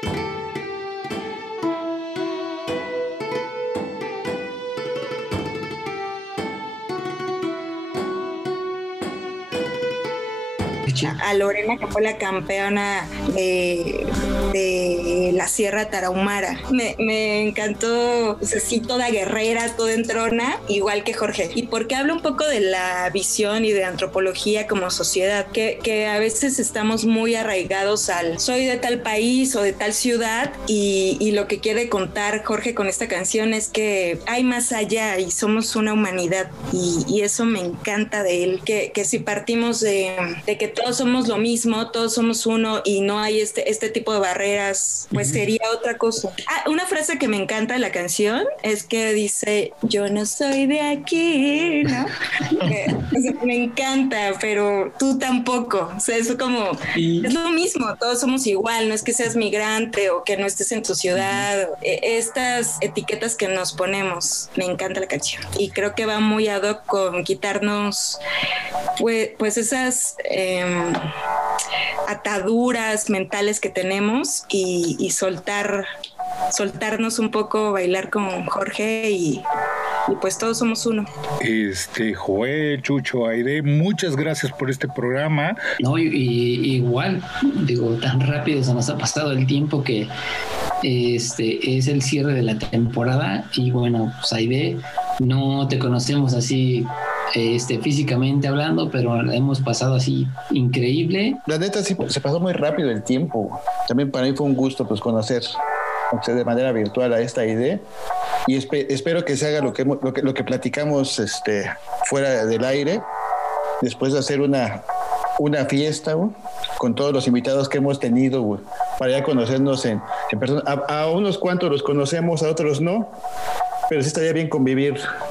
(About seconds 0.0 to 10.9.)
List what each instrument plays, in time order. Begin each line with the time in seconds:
0.03 qanun A4, violin A4, violin section A4, riq
0.07 frame drum
0.14 qanun G4 A4
0.21 violin A4
0.55 qanun G4
0.60 violin section G4, violin G4
1.04 qanun G4
1.10 qanun A4, violin section A4, violin A4, riq, frame drum
1.58 violin F#4
1.63 qanun E4, violin section E4, violin E4
2.16 qanun F#4, violin section F#4, riq
2.67 qanun B4, violin section B4, riq, frame drum
3.20 qanun A4, violin section A4, violin A4
3.31 qanun A4 B4
3.37 violin section A4, violin A4
3.75 riq, frame drum
4.01 qanun G4, violin G4
4.25 qanun B4, violin section B4, riq, frame drum
4.29 violin B4
4.77 qanun A4
4.85 qanun A4
4.96 qanun A4, violin C#5
5.02 qanun A4
5.07 violin B4
5.11 qanun A4
5.16 violin A4, qanun A4
5.25 violin B4
5.31 qanun A4, violin A4, violin section A4, riq, frame drum
5.38 qanun A4
5.46 qanun A4
5.55 qanun A4
5.63 qanun A4
5.71 qanun A4
5.85 violin section G4, violin G4, qanun G4
6.37 violin A4, qanun A4, violin section A4, riq, frame drum
6.89 qanun F#4, violin F#4
6.94 violin section F#4, qanun F#4
7.05 qanun F#4
7.10 qanun F#4
7.20 qanun F#4
7.28 qanun F#4
7.42 qanun E4, violin E4, riq
7.53 violin F#4
7.60 violin E4
7.69 violin F#4
7.76 violin E4
7.85 violin F#4
7.91 violin E4, qanun F#4
7.97 violin F#4, riq, frame drum
8.08 violin E4
8.45 qanun F#4
8.50 violin F#4, violin section F#4
9.02 riq, frame drum
9.49 qanun B4, violin section C#5
9.54 violin section B4, violin B4, riq, frame drum
9.60 qanun B4
9.66 qanun B4
9.74 qanun B4
9.82 qanun B4
9.91 qanun B4
10.04 qanun A4, violin A4
10.59 qanun A4, violin section A4, violin A4, riq, frame drum
10.67 qanun A4
10.73 qanun A4
10.83 qanun A4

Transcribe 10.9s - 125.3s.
a, Lorena, que fue la campeona de, la Sierra Tarahumara. Me, me encantó, pues, así toda guerrera, toda entrona, igual que Jorge. Y porque habla un poco de la visión y de antropología como sociedad, que, que a veces estamos muy arraigados al soy de tal país o de tal ciudad y, y lo que quiere contar Jorge con esta canción es que hay más allá y somos una humanidad y, y eso me encanta de él, que, que si partimos de, de, que todos somos lo mismo, todos somos uno y no hay este, este tipo de barreras, pues sería otra cosa. Ah, una frase que me encanta de la canción es que dice, yo no soy de aquí, ¿no? me encanta, pero tú tampoco. O sea, es como, es lo mismo, todos somos igual, no es que seas migrante o que no estés en tu ciudad. E, estas etiquetas que nos ponemos, me encanta la canción. Y creo que va muy ad hoc con quitarnos, pues, pues esas em, ataduras mentales que tenemos y, y soltar soltarnos un poco, bailar con Jorge y, pues todos somos uno. Este, Joel, Chucho, Aide, muchas gracias por este programa. No, y, igual, digo, tan rápido se nos ha pasado el tiempo que este es el cierre de la temporada y bueno, pues Aide, no te conocemos así este, físicamente hablando, pero hemos pasado así increíble. La neta sí, se pasó muy rápido el tiempo. También para mí fue un gusto pues conocer de manera virtual a esta idea y espero que se haga lo que, lo que, lo que platicamos este, fuera del aire, después de hacer una, una fiesta con todos los invitados que hemos tenido para ya conocernos en, en persona. A, unos cuantos los conocemos, a otros no, pero sí estaría bien convivir